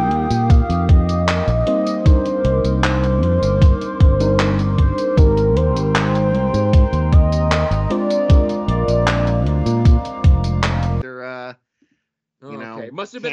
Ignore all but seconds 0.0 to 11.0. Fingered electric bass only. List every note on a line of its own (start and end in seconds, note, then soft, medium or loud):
0.00 0.11 A#1 medium
0.11 0.26 D#2 loud
0.31 0.60 A#2 medium
0.69 1.40 F2 medium
1.47 1.62 A#1 loud
2.45 2.60 C2 medium
2.64 3.23 C2 medium
3.23 3.38 F2 loud
3.42 3.72 G1 medium
4.01 4.91 G1 medium
5.17 5.56 G#1 loud
5.56 5.76 D#2 medium
5.76 6.34 G#1 medium
6.34 6.49 C2 loud
6.54 6.83 G#2 medium
6.93 7.63 D#2 medium
7.71 7.85 G#1 loud
8.68 8.83 A#1 medium
8.88 9.46 A#1 medium
9.46 9.61 D2 loud
9.66 9.95 A#2 medium
10.24 11.02 F1 medium